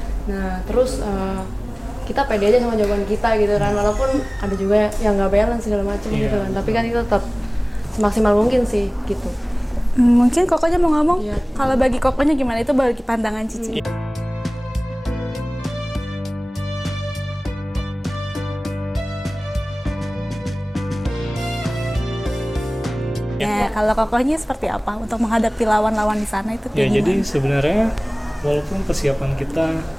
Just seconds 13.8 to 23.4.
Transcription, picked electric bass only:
\new Staff \with { instrumentName = "Picked electric bass" } { \clef bass \time 4/4 \key g \mixolydian \tempo 4 = 100 a,,8 a,,8 a,,8 a,,8 a,,8 b,,8 a,,8 g,,8~ | g,,8 g,,8 g,,8 g,,8 g,,8 g,,8 g,,8 g,,8 | g,,8 g,,8 g,,8 g,,8 g,,8 a,,8 g,,8 g,,8 | bes,,8 bes,,8 bes,,8 bes,,8 bes,,8 c,8 bes,,8 bes,,8 | }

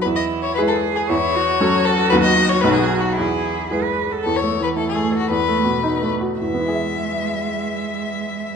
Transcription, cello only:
\new Staff \with { instrumentName = "Cello" } { \time 2/4 \key e \major \tempo 4 = 112 e'4 gis'4 | e'8 fis'4.~ | fis'4 fis'4 | gis'4 gis'16 b'8 a'16 |
r8 a8 r8 a8 | r8 a8 r8 a8 | gis2~ | gis2 | }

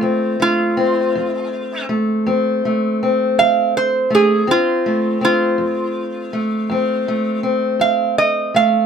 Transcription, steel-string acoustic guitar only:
\new Staff \with { instrumentName = "Steel-string acoustic guitar" } { \time 12/8 \key f \major \tempo 4. = 54 << { c'8 a8 c'4. a8 c'8 a8 c'4. a8 | c'8 a8 c'4. a8 c'8 a8 c'4. a8 | } \\ { f,4 r8 f,4 r8 f,4 r8 f,4 r8 | f,4 r8 f,4 r8 f,4 r8 f,4 r8 | } >> }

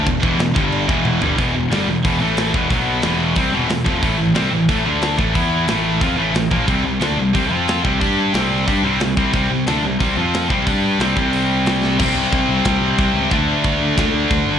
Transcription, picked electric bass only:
\new Staff \with { instrumentName = "Picked electric bass" } { \clef bass \time 4/4 \key c \major \tempo 4 = 181 e,,8 e,,8 e,,8 g,,4 e,,4 g,,8 | e,,8 e,,8 g,,8 e,,8 e,,8 a,,4 e,,8 | b,,4 e,,4 c,8 e,,8 e,,8 f,,8 | a,,8 a,,8 c,8 a,,8 a,,8 d,4 a,,8 |
e,4 a,,4 f,8 a,,8 a,,8 ais,,8 | c,8 c,8 d,8 c,8 c,8 f,4 c,8 | g,4 c,4 g,8 c,8 c,8 c,8 | c,8 c,8 d,8 c,8 c,8 f,4 c,8 |
g,4 c,8 c,2~ c,8 | c,8 c,8 c,8 c,8 c,8 c,8 c,8 cis,8 | d,4 d,8 d,8 d,8 d,8 d,8 g,,8 | }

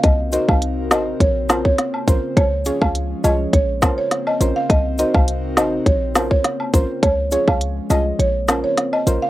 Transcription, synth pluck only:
\new Staff \with { instrumentName = "Synth pluck" } { \time 4/4 \key bes \minor \tempo 4 = 103 r8 <ees' ges' bes' c''>8 r8 <ees' ges' bes' c''>8 r8 <des' f' bes' c''>8 r8 <des' f' bes' c''>8 | r8 <des' f' aes' des''>8 r8 <des' f' aes' des''>8 r8 <des' f' bes' c''>8 r8 <des' f' bes' c''>8 | r8 <ees' ges' bes' c''>8 r8 <ees' ges' bes' c''>8 r8 <des' f' bes' c''>8 r8 <des' f' bes' c''>8 | r8 <des' f' aes' des''>8 r8 <des' f' aes' ees''>8 r8 <des' f' bes' c''>8 r8 <des' f' bes' c''>8 | }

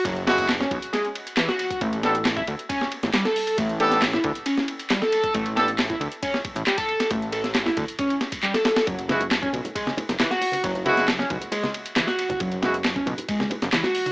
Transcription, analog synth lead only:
\new Staff \with { instrumentName = "Analog synth lead" } { \time 4/4 \key fis \minor \tempo 4 = 136 fis16 r16 fis'16 r8 cis'16 r8 gis16 r8. e16 fis'8. | a16 r16 a'16 r8 e'16 r8 cis'16 r8. g16 a'8. | a16 r16 a'16 r8 e'16 r8 cis'16 r8. g16 a'8. | a16 r16 a'16 r8 e'16 r8 cis'16 r8. g16 a'8. |
a16 r16 a'16 r8 e'16 r8 cis'16 r8. g16 a'8. | fis16 r16 fis'16 r8 cis'16 r8 gis16 r8. e16 fis'8. | fis16 r16 fis'16 r8 cis'16 r8 gis16 r8. e16 fis'8. | fis16 r16 fis'16 r8 cis'16 r8 gis16 r8. e16 fis'8. | }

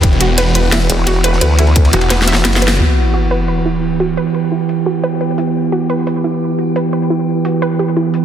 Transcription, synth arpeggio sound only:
\new Staff \with { instrumentName = "Synth arpeggio sound" } { \time 4/4 \key e \minor \tempo 4 = 174 r8 fis'8 b'8 b'8 e'8 r8 fis'8 b'8 | b'8 e'8 r8 fis'8 b'8 e''8 e'8 b'8 | e'8 r8 fis'8 b'8 b'8 e'8 r8 fis'8 | b'8 b'8 e'8 r8 fis'8 b'8 b'8 e'8 |
r8 fis'8 b'8 b'8 e'8 r8 fis'8 b'8 | b'8 e'8 r8 fis'8 b'8 g'8 e'8 r8 | }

